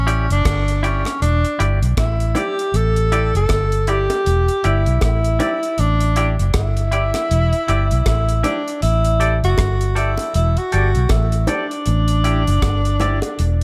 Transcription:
Already playing: fingered electric bass A1, tenor saxophone C#4
0.07 clean electric guitar E4 G4 D5, closed hi-hat
0.30 fingered electric bass F#1, tenor saxophone D4, closed hi-hat
0.45 fingered electric bass G1, kick, cross-stick, closed hi-hat, high bongo
0.68 closed hi-hat
0.83 tenor saxophone C#4, clean electric guitar E4 G4 D5, closed hi-hat
1.05 cross-stick, closed hi-hat, high bongo
1.22 fingered electric bass E1, tenor saxophone D4, closed hi-hat
1.45 closed hi-hat
1.59 fingered electric bass G1, clean electric guitar E4 G4 D5, closed hi-hat
1.82 fingered electric bass B1, closed hi-hat
1.97 fingered electric bass A1, tenor saxophone E4, kick, cross-stick, closed hi-hat, high bongo
2.20 closed hi-hat
2.35 clean electric guitar E4 G4 D5, tenor saxophone G4, closed hi-hat, low bongo
2.59 closed hi-hat
2.74 fingered electric bass A1, tenor saxophone A4, closed hi-hat
2.96 closed hi-hat
3.12 clean electric guitar E4 G4 D5, closed hi-hat
3.35 fingered electric bass F#1, tenor saxophone A4, closed hi-hat
3.49 fingered electric bass G1, kick, cross-stick, closed hi-hat, high bongo
3.72 closed hi-hat
3.87 clean electric guitar E4 G4 D5, tenor saxophone G4, closed hi-hat
4.10 muted clean electric guitar stroke, closed hi-hat, high bongo
4.26 fingered electric bass E1, closed hi-hat
4.48 closed hi-hat
4.64 fingered electric bass G1, clean electric guitar E4 G4 D5, tenor saxophone E4, closed hi-hat
4.86 fingered electric bass B1, closed hi-hat
5.01 fingered electric bass A1, tenor saxophone E4, kick, cross-stick, closed hi-hat, high bongo
5.24 closed hi-hat
5.39 clean electric guitar E4 G4 D5, closed hi-hat, low bongo
5.63 closed hi-hat
5.78 fingered electric bass A1, tenor saxophone D4, closed hi-hat
6.00 closed hi-hat
6.16 clean electric guitar E4 G4 D5, closed hi-hat
6.39 fingered electric bass F#1, closed hi-hat
6.54 fingered electric bass G1, tenor saxophone E4, kick, cross-stick, closed hi-hat, high bongo
6.77 closed hi-hat
6.92 clean electric guitar E4 G4 D5, closed hi-hat
7.14 muted clean electric guitar stroke, cross-stick, closed hi-hat, high bongo
7.31 fingered electric bass E1, closed hi-hat
7.53 closed hi-hat
7.68 fingered electric bass G1, clean electric guitar E4 G4 D5, closed hi-hat
7.91 fingered electric bass B1, closed hi-hat
8.06 fingered electric bass A1, tenor saxophone E4, kick, cross-stick, closed hi-hat, high bongo
8.29 closed hi-hat
8.43 tenor saxophone D4, clean electric guitar E4 G4 D5, closed hi-hat, low bongo
8.68 closed hi-hat
8.82 fingered electric bass A1, tenor saxophone E4, closed hi-hat
9.05 closed hi-hat
9.20 clean electric guitar G4 A4 D5, closed hi-hat
9.44 fingered electric bass F#1, tenor saxophone F#4, closed hi-hat
9.58 fingered electric bass G1, kick, cross-stick, closed hi-hat, high bongo
9.81 closed hi-hat
9.95 tenor saxophone E4, clean electric guitar G4 A4 D5, closed hi-hat
10.17 muted clean electric guitar stroke, closed hi-hat, high bongo
10.34 fingered electric bass E1, tenor saxophone E4, closed hi-hat
10.57 tenor saxophone F#4, closed hi-hat
10.72 fingered electric bass G1, clean electric guitar G4 A4 D5, closed hi-hat
10.95 fingered electric bass B1, closed hi-hat
11.09 fingered electric bass A1, tenor saxophone E4, kick, cross-stick, closed hi-hat, high bongo
11.32 closed hi-hat
11.47 tenor saxophone D4, clean electric guitar G4 A4 D5, closed hi-hat, low bongo
11.71 closed hi-hat
11.86 fingered electric bass A1, closed hi-hat
12.08 closed hi-hat
12.24 clean electric guitar E4 G4 D5, closed hi-hat
12.47 fingered electric bass F#1, closed hi-hat
12.62 fingered electric bass G1, kick, cross-stick, closed hi-hat, high bongo
12.85 closed hi-hat
13.00 clean electric guitar E4 G4 D5, closed hi-hat, low bongo
13.22 closed hi-hat, high bongo
13.39 fingered electric bass E1, closed hi-hat

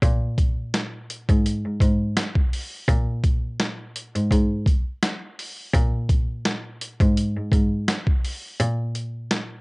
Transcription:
0.02 cello A#2, kick, closed hi-hat
0.38 kick, closed hi-hat
0.74 snare, closed hi-hat
1.10 closed hi-hat
1.29 cello G#2, kick, closed hi-hat
1.46 closed hi-hat
1.65 cello G#2
1.80 cello G#2, kick, closed hi-hat
2.17 snare, closed hi-hat
2.35 kick
2.53 open hi-hat
2.88 cello A#2, kick, closed hi-hat
3.24 kick, closed hi-hat
3.60 snare, closed hi-hat
3.96 closed hi-hat
4.15 cello G#2, closed hi-hat
4.31 cello G#2, kick, closed hi-hat
4.66 kick, closed hi-hat
5.03 snare, closed hi-hat
5.39 open hi-hat
5.74 cello A#2, kick, closed hi-hat
6.09 kick, closed hi-hat
6.45 snare, closed hi-hat
6.81 closed hi-hat
7.00 cello G#2, kick, closed hi-hat
7.17 closed hi-hat
7.37 cello G#2
7.52 cello G#2, kick, closed hi-hat
7.88 snare, closed hi-hat
8.07 kick
8.25 open hi-hat
8.60 cello A#2, closed hi-hat
8.95 closed hi-hat
9.31 snare, closed hi-hat

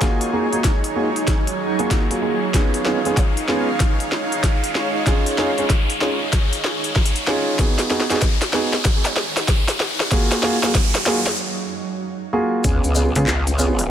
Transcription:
Already playing: ambient pad D#4 G#4 C#5, riser
0.01 ambient pad F#3, grand piano A#3 F4 F#4 G#4, kick, snare, closed hi-hat
0.21 closed hi-hat
0.33 grand piano A#3 F4 F#4 G#4
0.53 grand piano A#3 F4 F#4 G#4, closed hi-hat
0.64 kick, snare, closed hi-hat
0.84 closed hi-hat
0.96 grand piano A#3 F4 F#4 G#4
1.16 ambient pad F5, closed hi-hat
1.27 kick, snare, closed hi-hat
1.47 closed hi-hat
1.79 grand piano A#3 F4 F#4 G#4, closed hi-hat
1.91 kick, snare, closed hi-hat
2.10 grand piano A#3 F4 F#4 G#4, closed hi-hat
2.22 grand piano A#3 F4 F#4 G#4
2.54 grand piano B3 C#4 F4 G#4, kick, snare, closed hi-hat
2.74 closed hi-hat
2.85 grand piano B3 C#4 F4 G#4, snare
3.05 grand piano B3 C#4 F4 G#4, closed hi-hat
3.17 kick, snare, closed hi-hat
3.37 closed hi-hat
3.48 grand piano B3 C#4 F4 G#4, snare
3.80 kick, snare, closed hi-hat
4.00 closed hi-hat
4.12 snare
4.32 closed hi-hat
4.43 kick, snare, closed hi-hat
4.64 closed hi-hat
4.75 snare
5.06 grand piano C#4 D#4 F4 G#4, kick, snare, closed hi-hat
5.26 closed hi-hat
5.38 grand piano C#4 D#4 F4 G#4, snare
5.58 grand piano C#4 D#4 F4 G#4, closed hi-hat
5.70 kick, snare, closed hi-hat
5.90 closed hi-hat
6.01 grand piano C#4 D#4 F4 G#4, snare
6.33 kick, snare, closed hi-hat
6.53 closed hi-hat
6.64 snare
6.84 closed hi-hat
6.96 kick, snare
7.05 closed hi-hat
7.16 closed hi-hat
7.27 grand piano C#4 D#4 F4 G#4, snare
7.59 grand piano B3 D#4 F#4 G#4, kick, snare, closed hi-hat
7.79 snare, closed hi-hat
7.90 grand piano B3 D#4 F#4 G#4, snare
8.00 snare
8.10 grand piano B3 D#4 F#4 G#4, snare, closed hi-hat
8.16 snare
8.22 kick, snare, closed hi-hat
8.42 snare, closed hi-hat
8.53 grand piano B3 D#4 F#4 G#4, snare
8.73 snare
8.85 kick, snare, closed hi-hat
9.05 snare, closed hi-hat
9.16 snare
9.37 snare, closed hi-hat
9.48 kick, snare, closed hi-hat
9.68 snare, closed hi-hat
9.80 snare
10.00 snare
10.11 grand piano A#3 F4 F#4 G#4, kick, snare, closed hi-hat
10.32 snare, closed hi-hat
10.43 grand piano A#3 F4 F#4 G#4, snare
10.63 grand piano A#3 F4 F#4 G#4, snare, closed hi-hat
10.75 kick, snare, closed hi-hat
10.95 snare, closed hi-hat
11.06 grand piano A#3 F4 F#4 G#4, snare
11.26 snare, closed hi-hat
12.33 grand piano A#3 F4 F#4 G#4
12.64 wobble bass C#2, grand piano B3 C#4 F4 G#4, kick, closed hi-hat, sub drop, shaker
12.84 closed hi-hat, shaker
12.95 grand piano B3 C#4 F4 G#4, shaker
13.15 fm bass C#2, grand piano B3 C#4 F4 G#4, closed hi-hat, shaker
13.27 wobble bass C#2, clap, shaker
13.47 closed hi-hat, shaker
13.59 grand piano B3 C#4 F4 G#4, closed hi-hat, shaker
13.79 closed hi-hat, shaker

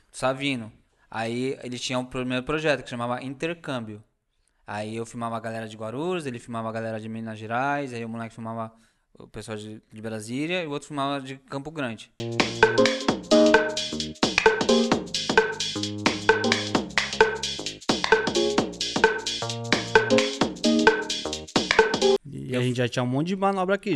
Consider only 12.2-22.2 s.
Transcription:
Already playing: analog synth bass A#2
12.32 shaker
12.40 analog synth bass A#2, finger snap, kick, open hi-hat, shaker
12.55 shaker
12.63 cross-stick, closed hi-hat, shaker
12.78 synth stab A#3 C#4 G#4 C5, closed hi-hat, shaker
12.86 finger snap, open hi-hat, shaker
13.01 closed hi-hat, shaker
13.08 analog synth bass D#1, kick, closed hi-hat, shaker
13.23 shaker
13.31 synth stab A#3 D#4 G#4 D#5, open hi-hat, shaker
13.46 analog synth bass D#1, closed hi-hat, shaker
13.54 cross-stick, closed hi-hat, shaker
13.69 shaker
13.77 open hi-hat, shaker
13.92 analog synth bass D#2, shaker
14.00 closed hi-hat, shaker
14.15 shaker
14.23 analog synth bass D#1, kick, open hi-hat, shaker
14.38 finger snap, shaker
14.46 cross-stick, closed hi-hat, shaker
14.61 kick, closed hi-hat, shaker
14.69 synth stab A#3 G4 G#4 C5, open hi-hat, shaker
14.84 closed hi-hat, shaker
14.92 analog synth bass G#1, kick, closed hi-hat, shaker
15.07 shaker
15.14 open hi-hat, shaker
15.29 analog synth bass G#1, kick, closed hi-hat, shaker
15.37 cross-stick, closed hi-hat, shaker
15.52 shaker
15.60 open hi-hat, shaker
15.75 analog synth bass G#2, shaker
15.83 closed hi-hat, shaker
15.98 shaker
16.06 analog synth bass G#2, finger snap, kick, open hi-hat, shaker
16.21 shaker
16.29 cross-stick, closed hi-hat, shaker
16.44 synth stab A#3 G4 G#4 C5, closed hi-hat, shaker
16.52 finger snap, open hi-hat, shaker
16.67 closed hi-hat, shaker
16.75 analog synth bass C#2, kick, closed hi-hat, shaker
16.90 shaker
16.98 finger snap, open hi-hat, shaker
17.13 analog synth bass C#2, closed hi-hat, shaker
17.21 cross-stick, closed hi-hat, shaker
17.36 shaker
17.43 open hi-hat, shaker
17.58 analog synth bass G#1, shaker
17.66 closed hi-hat, shaker
17.81 shaker
17.89 analog synth bass C#2, kick, open hi-hat, shaker
18.04 finger snap, shaker
18.12 cross-stick, closed hi-hat, shaker
18.27 kick, closed hi-hat, shaker
18.35 synth stab A#3 F4 G#4 C#5, open hi-hat, shaker
18.50 closed hi-hat, shaker
18.58 analog synth bass A#1, kick, closed hi-hat, shaker
18.73 shaker
18.81 open hi-hat, shaker
18.96 analog synth bass A#1, kick, closed hi-hat, shaker
19.04 cross-stick, closed hi-hat, shaker
19.19 shaker
19.27 open hi-hat, shaker
19.42 analog synth bass A#2, shaker
19.50 closed hi-hat, shaker
19.65 shaker
19.72 analog synth bass A#2, finger snap, kick, open hi-hat, shaker
19.87 shaker
19.95 cross-stick, closed hi-hat, shaker
20.10 synth stab A#3 C#4 G#4 C5, closed hi-hat, shaker
20.18 finger snap, open hi-hat, shaker
20.33 closed hi-hat, shaker
20.41 analog synth bass D#1, kick, closed hi-hat, shaker
20.56 shaker
20.64 synth stab A#3 D#4 G#4 D#5, open hi-hat, shaker
20.79 analog synth bass D#1, closed hi-hat, shaker
20.87 cross-stick, closed hi-hat, shaker
21.02 shaker
21.10 open hi-hat, shaker
21.25 analog synth bass D#2, shaker
21.33 closed hi-hat, shaker
21.48 shaker
21.56 analog synth bass D#1, kick, open hi-hat, shaker
21.71 finger snap, shaker
21.79 cross-stick, closed hi-hat, shaker
21.94 kick, closed hi-hat, shaker
22.02 synth stab A#3 G4 G#4 C5, open hi-hat, shaker

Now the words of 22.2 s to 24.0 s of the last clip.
E a gente já tinha um monte de manobra aqui.